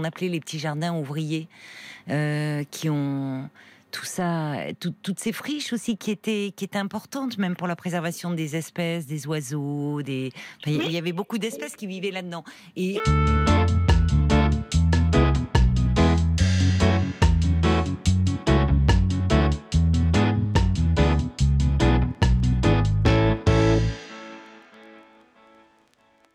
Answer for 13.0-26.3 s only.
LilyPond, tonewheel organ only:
\new Staff \with { instrumentName = "Tonewheel organ" } { \clef bass \time 4/4 \key a \major \tempo 4 = 72 << { r8 <a d' f'>8 r8 <a d' f'>8 r8 <gis b e'>8 r8 <gis b e'>8 | r8 <fis a e'>8 r8 <fis a e'>8 r8 <fis a e'>8 r8 <fis a e'>8 | r8 <e gis d'>8 r8 <e gis d'>8 r8 <e gis d'>8 r8 <e gis d'>8 | <e a cis'>8 <e a cis'>8 r2. | } \\ { r16 <d, a,>16 r16 <d, a,>16 r16 <d, a,>16 r16 <d, a,>16 r16 <e, b,>16 r16 <e, b,>16 r16 <e, b,>16 r8 | r16 <fis, cis>16 r16 <fis, cis>16 r16 <fis, cis>16 r16 <fis, cis>16 r16 <fis, cis>16 r16 <fis, cis>16 r16 <fis, cis>16 r8 | r16 <e, b,>16 r16 <e, b,>16 r16 <e, b,>16 r16 <e, b,>16 r16 <e, b,>16 r16 <e, b,>16 r16 <e, b,>16 r8 | r1 | } >> }